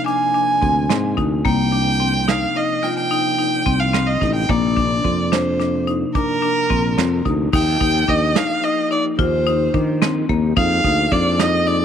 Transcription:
Already playing: C3 F3 A#3 D4
0.06 D4 G#5, closed hi-hat
0.34 D4, closed hi-hat
0.62 D2 C4, kick, closed hi-hat
0.89 G#2 C4, snare, closed hi-hat
1.17 D2 D#4, kick, closed hi-hat
1.44 C2 C3 F3 A#3 D4 G5, kick, closed hi-hat
1.72 D4, closed hi-hat
2.00 C4, closed hi-hat
2.28 D#4 F5, snare, closed hi-hat
2.56 D#4 D#5, closed hi-hat
2.83 F4 G5, snare, closed hi-hat
2.97 G5
3.11 D#4, closed hi-hat
3.38 D#4, closed hi-hat
3.66 C2 C4, kick, closed hi-hat
3.80 F5
3.94 C4, snare, closed hi-hat
4.07 D#5
4.21 A1 D#4, kick, snare, closed hi-hat
4.34 G5
4.48 A#1 C3 F3 A#3 D4 D5, kick, closed hi-hat
4.77 D4, kick, closed hi-hat
5.04 F2 C4, kick, closed hi-hat
5.32 D4 C5, snare, closed hi-hat
5.60 D4, snare, closed hi-hat
5.87 D#4, closed hi-hat
6.14 D4 A#4, kick, closed hi-hat
6.42 D4, closed hi-hat
6.70 A#1 C4, kick, closed hi-hat
6.98 F2 C4, snare, closed hi-hat
7.25 D2 D#4, kick, closed hi-hat
7.51 D#2 F3 A#3 D#4 G4 G5, kick, crash
7.80 D#2 D#4, kick, closed hi-hat
8.08 D#2 D4 D#5, kick, closed hi-hat
8.36 D#4 F5, snare, closed hi-hat
8.63 D#4 D#5, closed hi-hat
8.91 D#4 D5, closed hi-hat
9.19 D#2 F4 C5, kick, closed hi-hat
9.46 D#4, closed hi-hat
9.74 D#3 D4, kick, closed hi-hat
10.02 C4, snare, closed hi-hat
10.29 D#2 A#3, kick, closed hi-hat
10.55 F2 F3 A#3 D#4 G#4 F5, kick, closed hi-hat
10.84 D2 D#4, kick, closed hi-hat
11.12 F2 D4 D5, kick, closed hi-hat
11.39 D#4 D#5, snare, closed hi-hat
11.67 D#4 D5, closed hi-hat

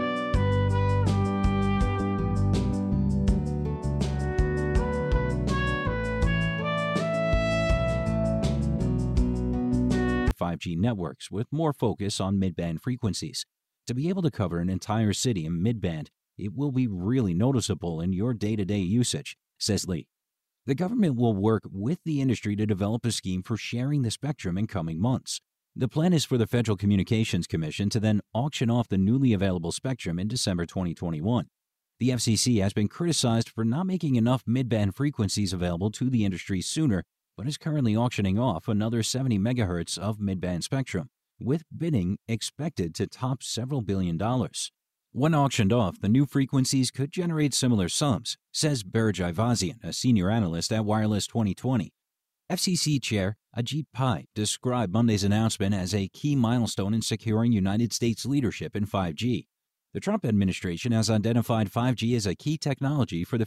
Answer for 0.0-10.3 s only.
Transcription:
Already playing: B2 F#3 B3 D4 F#4
0.00 D5
0.15 D4, shaker
0.34 G1 G2 B3 B4, kick, shaker
0.52 B3, shaker
0.70 B3 G4 B4, shaker
0.89 D4, shaker
1.06 G3 B3 G4, snare, shaker
1.25 D4, shaker
1.44 G1 B3 D4, kick, shaker
1.62 D4, shaker
1.81 G2 B3, kick, shaker
1.99 G2 B3, shaker
2.18 A1 B3 G4
2.36 G1 D4, shaker
2.53 B1 G3 B3, snare, shaker
2.73 D4, shaker
2.91 C#2 B3 D4
3.10 D4, shaker
3.27 D2 F#3, kick, shaker
3.46 B3, shaker
3.65 A3 A4
3.83 C#2 D4, shaker
4.01 F#3 B3 F#4, snare, shaker
4.19 D4, shaker
4.38 D2 B3, kick, shaker
4.57 D4, shaker
4.75 D3 F#3 B4, kick, shaker
4.93 B3, shaker
5.12 B1 A3 A4 B4, kick
5.30 D4, shaker
5.47 F#3 B3 C#5, snare, shaker
5.66 D4, shaker
5.85 A1 A2 E3 B4
6.04 C#4, shaker
6.22 A2 E3 C#5, kick, shaker
6.41 A3, shaker
6.58 A3 A4
6.62 D5
6.77 C#4, shaker
6.95 E3 A3, snare, shaker
7.00 E5
7.14 C#4, shaker
7.33 A1 A3 C#4, kick
7.51 C#4, shaker
7.69 B1 A2 E3, kick, shaker
7.88 A3, snare, shaker
8.06 A1 A3 A4, shaker
8.24 C#4, shaker
8.42 C#2 E3 A3, snare, shaker
8.61 C#4, shaker
8.79 B1 B2 F#3, shaker
8.98 D4, shaker
9.15 B2 F#3, kick, shaker
9.34 B3, shaker
9.53 B3 F#4
9.71 B1 D4, shaker
9.90 F#3 B3 F#4, snare, shaker
10.08 D4, shaker
10.26 A1 B3, kick, shaker

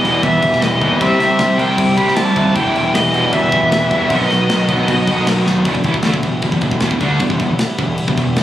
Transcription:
Already playing: G3 B3 E4 B4 D#5
0.02 E1 E2 B2 E3, crash
0.07 E3 G3
0.16 E3 G3
0.21 E2 B2 E3 G3 B3 E5, kick, crash
0.30 E3 G3
0.38 E2 B2 E3 G3
0.43 E1 E3 G3, kick, crash
0.53 E3 G3, snare
0.61 E1 E2 B2 E3 G3 B3 D#5, snare, crash
0.69 E3 G3
0.77 E2 B2 E3 G3
0.81 D#2 E3 G3, kick, crash
0.90 E3 G3
1.00 C2 C3 G3 C4 C5 E5, kick, crash
1.07 C3 G3
1.15 C3 G3
1.20 C2 C3 G3 C4 E5, snare, crash
1.31 C3 G3
1.39 C2 C3 G3 C4, snare, crash
1.47 C3 G3
1.54 C3 G3
1.58 C2 C3 G3 C4 E4 G5, crash
1.62 C3
1.69 C3 G3
1.77 C3 G3 C4, kick, crash
1.84 C3 G3
1.92 C3 G3
1.97 C2 C3 G3 C4 G4 B5, kick, crash
2.01 C3
2.08 C3 G3, snare
2.15 C2 C3 G3 C4 E4 A5, snare, crash
2.23 C3 G3
2.30 C3 G3
2.36 D#2 C3 G3 C4, kick, crash
2.45 C3 G3
2.55 E1 E2 B2 E3 G3 B3 E4 B4 G5, kick, crash
2.63 E3 G3
2.70 E3 G3
2.75 E1 E2 B2 E3, crash
2.79 G3
2.85 E3 G3
2.93 E1 E2 B2 E3 G3 B3 D#5, snare, crash
3.01 E3 G3
3.10 E3 G3
3.14 E1 E2 B2 G3, crash
3.18 E3
3.25 E3 G3
3.32 E2 B2 E3 G3 B3 E5, kick, crash
3.41 E3 G3
3.49 E3 G3, kick, crash
3.53 E1 E2 B2
3.57 E3 G3
3.63 E3 G3
3.72 E1 E2 B2 E3 G3, snare, crash
3.80 E3 G3
3.87 E3 G3, kick
3.91 E1 E2 B2 E3, crash
3.96 G3
4.02 E3 G3
4.10 B1 B2 D#3 F#3 B3 D#4 D#5, kick, crash
4.18 B2 D#3
4.26 B2 D#3
4.30 B1 B2 D#3 F#3, snare, crash
4.41 B2 D#3
4.49 B1 B2 D#3 F#3 B3, snare, crash
4.56 B2 D#3
4.65 B2 D#3
4.69 B1 B2 D#3 F#3 B3, kick, crash
4.80 B2 D#3
4.88 B2 D#3 F#3 B3, kick, crash
4.96 B2 D#3
5.04 B2 D#3, kick, crash
5.08 B1 B2 F#3 B3
5.12 D#3
5.19 B2 D#3
5.25 B1 B2 D#3 F#3 B3, snare, crash
5.34 B2 D#3
5.41 B2 D#3
5.46 D#2 B2 D#3 F#3 B3, snare
5.50 B2
5.57 B2 D#3
5.65 E1 E2 B2 G3 B3 E4 B4, kick, crash
5.75 E1 E2 B2, kick
5.84 A1 A2 E3, kick, crash
5.94 E1 E2 B2, kick
6.03 D2 D3 A3, snare, crash
6.13 E1 E2 B2, kick
6.23 E1 E2 B2, kick, crash
6.42 E1 E2 B2, kick, crash
6.52 E1 E2 B2, kick
6.61 E1 E2 B2, kick, crash
6.71 E1 E2 B2, kick
6.80 E1 E2 B2, snare, crash
6.91 E1 E2 B2, kick
7.00 D2 D3 A3 D4, kick, crash
7.20 E1 E2 B2, kick, crash
7.30 E1 E2 B2, kick
7.39 E1 E2 B2, kick, crash
7.49 muted distorted electric guitar stroke, muted picked electric bass stroke
7.59 snare, crash
7.78 E1 E2 B2, kick, crash
7.98 crash
8.08 E1 E2 B2, kick
8.17 E1 E2 B2, kick, crash
8.36 E1 E2 B2, snare, crash

